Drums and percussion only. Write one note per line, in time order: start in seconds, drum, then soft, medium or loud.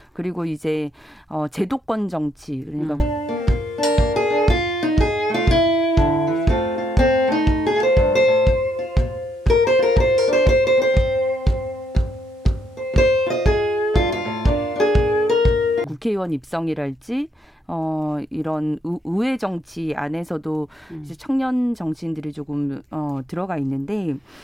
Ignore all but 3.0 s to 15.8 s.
3.48 kick medium
3.98 kick medium
4.48 kick medium
4.98 kick medium
5.47 kick medium
5.97 kick medium
6.47 kick medium
6.97 kick medium
7.47 kick medium
7.97 kick medium
8.47 kick medium
8.97 kick medium
9.47 kick medium
9.97 kick medium
10.47 kick medium
10.97 kick medium
11.47 kick medium
11.96 kick medium
12.46 kick medium
12.96 kick medium
13.46 kick medium
13.96 kick medium
14.46 kick medium
14.95 kick medium
15.45 kick medium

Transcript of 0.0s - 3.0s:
그리고 이제 어 제도권 정치 그러니까 음.